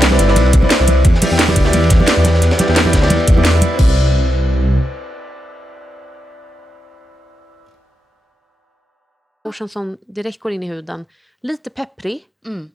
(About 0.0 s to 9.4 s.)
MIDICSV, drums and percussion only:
0, 0, Header, 1, 2, 480
1, 0, Start_track
1, 0, Key_signature, 0, "major"
1, 0, Tempo, 342857
1, 1467, Time_signature, 4, 2, 24, 8
1, 13230, End_track
2, 0, Start_track
2, 0, Title_t, "Drums"
2, 25, Note_on_c, 9, 51, 77
2, 27, Note_on_c, 9, 38, 102
2, 27, Note_on_c, 9, 42, 70
2, 33, Note_off_c, 9, 38, 0
2, 33, Note_on_c, 9, 38, 99
2, 151, Note_on_c, 9, 63, 56
2, 155, Note_off_c, 9, 38, 0
2, 155, Note_on_c, 9, 38, 47
2, 165, Note_off_c, 9, 51, 0
2, 167, Note_off_c, 9, 42, 0
2, 267, Note_on_c, 9, 42, 84
2, 269, Note_off_c, 9, 38, 0
2, 269, Note_on_c, 9, 38, 44
2, 270, Note_on_c, 9, 51, 64
2, 291, Note_off_c, 9, 63, 0
2, 393, Note_off_c, 9, 38, 0
2, 393, Note_on_c, 9, 38, 32
2, 407, Note_off_c, 9, 42, 0
2, 410, Note_off_c, 9, 51, 0
2, 506, Note_on_c, 9, 63, 76
2, 507, Note_on_c, 9, 42, 72
2, 511, Note_on_c, 9, 51, 84
2, 533, Note_off_c, 9, 38, 0
2, 646, Note_off_c, 9, 63, 0
2, 647, Note_off_c, 9, 42, 0
2, 648, Note_off_c, 9, 51, 0
2, 648, Note_on_c, 9, 51, 38
2, 745, Note_on_c, 9, 42, 89
2, 748, Note_on_c, 9, 36, 94
2, 756, Note_off_c, 9, 51, 0
2, 756, Note_on_c, 9, 51, 67
2, 874, Note_on_c, 9, 63, 54
2, 885, Note_off_c, 9, 42, 0
2, 888, Note_off_c, 9, 36, 0
2, 896, Note_off_c, 9, 51, 0
2, 986, Note_on_c, 9, 38, 100
2, 986, Note_on_c, 9, 42, 68
2, 988, Note_on_c, 9, 51, 86
2, 995, Note_off_c, 9, 38, 0
2, 995, Note_on_c, 9, 38, 93
2, 1014, Note_off_c, 9, 63, 0
2, 1126, Note_off_c, 9, 42, 0
2, 1128, Note_off_c, 9, 51, 0
2, 1135, Note_off_c, 9, 38, 0
2, 1226, Note_on_c, 9, 42, 84
2, 1228, Note_on_c, 9, 51, 61
2, 1232, Note_on_c, 9, 63, 84
2, 1366, Note_off_c, 9, 42, 0
2, 1368, Note_off_c, 9, 51, 0
2, 1372, Note_off_c, 9, 63, 0
2, 1464, Note_on_c, 9, 51, 80
2, 1465, Note_on_c, 9, 42, 72
2, 1467, Note_on_c, 9, 36, 102
2, 1602, Note_on_c, 9, 38, 34
2, 1604, Note_off_c, 9, 51, 0
2, 1605, Note_off_c, 9, 42, 0
2, 1607, Note_off_c, 9, 36, 0
2, 1705, Note_on_c, 9, 42, 88
2, 1709, Note_on_c, 9, 46, 74
2, 1710, Note_on_c, 9, 63, 85
2, 1742, Note_off_c, 9, 38, 0
2, 1845, Note_off_c, 9, 42, 0
2, 1849, Note_off_c, 9, 46, 0
2, 1850, Note_off_c, 9, 63, 0
2, 1946, Note_on_c, 9, 38, 101
2, 1946, Note_on_c, 9, 42, 71
2, 1953, Note_on_c, 9, 51, 75
2, 1955, Note_off_c, 9, 38, 0
2, 1955, Note_on_c, 9, 38, 99
2, 2075, Note_on_c, 9, 63, 59
2, 2082, Note_off_c, 9, 51, 0
2, 2082, Note_on_c, 9, 51, 40
2, 2086, Note_off_c, 9, 42, 0
2, 2095, Note_off_c, 9, 38, 0
2, 2185, Note_off_c, 9, 51, 0
2, 2185, Note_on_c, 9, 42, 87
2, 2185, Note_on_c, 9, 51, 60
2, 2187, Note_on_c, 9, 36, 54
2, 2215, Note_off_c, 9, 63, 0
2, 2305, Note_on_c, 9, 38, 40
2, 2325, Note_off_c, 9, 42, 0
2, 2325, Note_off_c, 9, 51, 0
2, 2327, Note_off_c, 9, 36, 0
2, 2425, Note_on_c, 9, 42, 72
2, 2431, Note_on_c, 9, 63, 73
2, 2432, Note_on_c, 9, 51, 81
2, 2445, Note_off_c, 9, 38, 0
2, 2565, Note_off_c, 9, 42, 0
2, 2571, Note_off_c, 9, 63, 0
2, 2572, Note_off_c, 9, 51, 0
2, 2572, Note_on_c, 9, 51, 43
2, 2658, Note_off_c, 9, 51, 0
2, 2658, Note_on_c, 9, 51, 65
2, 2665, Note_on_c, 9, 42, 90
2, 2666, Note_on_c, 9, 38, 49
2, 2668, Note_on_c, 9, 36, 89
2, 2798, Note_off_c, 9, 51, 0
2, 2800, Note_on_c, 9, 63, 58
2, 2805, Note_off_c, 9, 42, 0
2, 2806, Note_off_c, 9, 38, 0
2, 2808, Note_off_c, 9, 36, 0
2, 2892, Note_on_c, 9, 51, 75
2, 2903, Note_on_c, 9, 38, 94
2, 2906, Note_off_c, 9, 38, 0
2, 2906, Note_on_c, 9, 38, 94
2, 2906, Note_on_c, 9, 42, 72
2, 2940, Note_off_c, 9, 63, 0
2, 3032, Note_off_c, 9, 51, 0
2, 3046, Note_off_c, 9, 38, 0
2, 3046, Note_off_c, 9, 42, 0
2, 3140, Note_on_c, 9, 63, 78
2, 3142, Note_on_c, 9, 38, 90
2, 3146, Note_on_c, 9, 42, 88
2, 3149, Note_on_c, 9, 51, 78
2, 3275, Note_off_c, 9, 38, 0
2, 3275, Note_on_c, 9, 38, 43
2, 3280, Note_off_c, 9, 63, 0
2, 3286, Note_off_c, 9, 42, 0
2, 3289, Note_off_c, 9, 51, 0
2, 3387, Note_on_c, 9, 42, 72
2, 3392, Note_off_c, 9, 38, 0
2, 3392, Note_on_c, 9, 38, 33
2, 3399, Note_on_c, 9, 51, 50
2, 3516, Note_off_c, 9, 51, 0
2, 3516, Note_on_c, 9, 51, 74
2, 3523, Note_off_c, 9, 38, 0
2, 3523, Note_on_c, 9, 38, 85
2, 3527, Note_off_c, 9, 42, 0
2, 3626, Note_on_c, 9, 42, 89
2, 3629, Note_off_c, 9, 38, 0
2, 3629, Note_on_c, 9, 38, 45
2, 3632, Note_on_c, 9, 63, 86
2, 3656, Note_off_c, 9, 51, 0
2, 3749, Note_on_c, 9, 51, 59
2, 3763, Note_off_c, 9, 38, 0
2, 3763, Note_on_c, 9, 38, 32
2, 3766, Note_off_c, 9, 42, 0
2, 3772, Note_off_c, 9, 63, 0
2, 3866, Note_off_c, 9, 38, 0
2, 3866, Note_on_c, 9, 38, 98
2, 3866, Note_on_c, 9, 42, 71
2, 3870, Note_off_c, 9, 51, 0
2, 3870, Note_on_c, 9, 51, 82
2, 3874, Note_off_c, 9, 38, 0
2, 3874, Note_on_c, 9, 38, 110
2, 3990, Note_on_c, 9, 63, 57
2, 3994, Note_off_c, 9, 38, 0
2, 3994, Note_on_c, 9, 38, 49
2, 4006, Note_off_c, 9, 42, 0
2, 4010, Note_off_c, 9, 51, 0
2, 4100, Note_on_c, 9, 51, 72
2, 4105, Note_on_c, 9, 42, 84
2, 4108, Note_on_c, 9, 36, 52
2, 4112, Note_off_c, 9, 38, 0
2, 4112, Note_on_c, 9, 38, 95
2, 4130, Note_off_c, 9, 63, 0
2, 4232, Note_off_c, 9, 38, 0
2, 4232, Note_on_c, 9, 38, 95
2, 4240, Note_off_c, 9, 51, 0
2, 4245, Note_off_c, 9, 42, 0
2, 4247, Note_on_c, 9, 51, 67
2, 4248, Note_off_c, 9, 36, 0
2, 4337, Note_off_c, 9, 51, 0
2, 4337, Note_on_c, 9, 51, 80
2, 4342, Note_on_c, 9, 63, 76
2, 4345, Note_on_c, 9, 42, 72
2, 4372, Note_off_c, 9, 38, 0
2, 4477, Note_off_c, 9, 51, 0
2, 4479, Note_on_c, 9, 51, 40
2, 4482, Note_off_c, 9, 63, 0
2, 4485, Note_off_c, 9, 42, 0
2, 4585, Note_on_c, 9, 42, 90
2, 4588, Note_off_c, 9, 51, 0
2, 4588, Note_on_c, 9, 36, 91
2, 4588, Note_on_c, 9, 51, 63
2, 4725, Note_off_c, 9, 42, 0
2, 4725, Note_on_c, 9, 63, 58
2, 4728, Note_off_c, 9, 36, 0
2, 4728, Note_off_c, 9, 51, 0
2, 4827, Note_on_c, 9, 38, 97
2, 4827, Note_on_c, 9, 42, 71
2, 4865, Note_off_c, 9, 63, 0
2, 4967, Note_off_c, 9, 38, 0
2, 4967, Note_off_c, 9, 42, 0
2, 5061, Note_on_c, 9, 63, 83
2, 5063, Note_on_c, 9, 51, 61
2, 5066, Note_on_c, 9, 42, 84
2, 5201, Note_off_c, 9, 63, 0
2, 5203, Note_off_c, 9, 51, 0
2, 5206, Note_off_c, 9, 42, 0
2, 5306, Note_on_c, 9, 49, 76
2, 5307, Note_on_c, 9, 36, 103
2, 5446, Note_off_c, 9, 49, 0
2, 5447, Note_off_c, 9, 36, 0
2, 13230, End_track
0, 0, End_of_file